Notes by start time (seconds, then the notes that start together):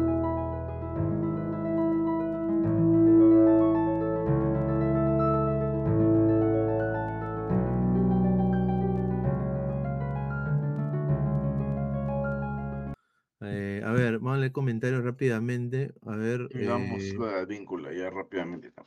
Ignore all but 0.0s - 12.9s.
Already playing: E1 E2 B2 G#3 E4 G#4 B4 E5
0.08 G#5
0.23 B5
0.37 G#5
0.52 B4
0.68 G#4
0.81 E4
0.95 G#1 G#2
1.10 G#3
1.22 E4
1.36 B4
1.52 E4
1.65 E5
1.78 B5
1.92 E5
2.07 B5
2.19 B4
2.33 E4
2.48 G#3
2.63 A1 A2
2.77 E3
2.93 E4
3.06 A4
3.20 C#5
3.31 E5
3.46 A5
3.60 C#6
3.75 A5
3.86 C#5
4.01 A4
4.15 E4
4.26 C#2 C#3
4.40 C#4
4.54 E4
4.68 A4
4.81 E5
4.95 A4
5.07 A5
5.19 E6
5.34 A5
5.47 E5
5.60 A4
5.74 E4
5.85 A1 A2
6.00 A3
6.14 C#4
6.28 A4
6.41 F#5
6.54 C#5
6.68 A5
6.80 F#6
6.94 A5
7.08 F#5
7.21 A4
7.36 C#4
7.49 B1 B2
7.66 B3
7.82 D4
7.95 G4
8.11 G5
8.24 D5
8.39 G5
8.53 G6
8.68 G5
8.81 G4
8.97 D4
9.10 B3
9.24 C#2 C#3
9.39 G#3
9.55 B3
9.69 G#4
9.84 F5
10.00 B4
10.15 G#5
10.30 F6
10.45 D3
10.63 D4
10.78 A3
10.93 F#4
11.08 C#2 C#3
11.25 G#3
11.43 C#4
11.60 G#4
11.77 F5
11.93 C#5
12.08 G#5
12.24 F6
12.42 G#5
12.58 F5
12.72 G#4
12.87 C#4